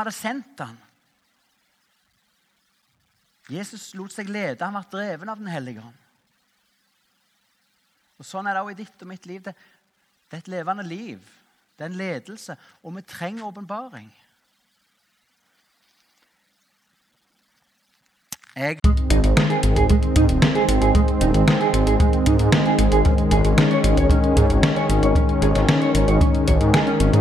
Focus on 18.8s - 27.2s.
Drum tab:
HH |xxxxxxxxxxxxxxxx|xxxxxxxxxxxxxxxx|xxxxxxxxxxxxxxxx|xxxxxxxxxxxxxxxx|
SD |----o-------o---|----o-------o---|----o-------o---|---oo-------o---|
BD |o------oo-o-----|o-------o-o-----|o------oo-o-----|o-------o-o-----|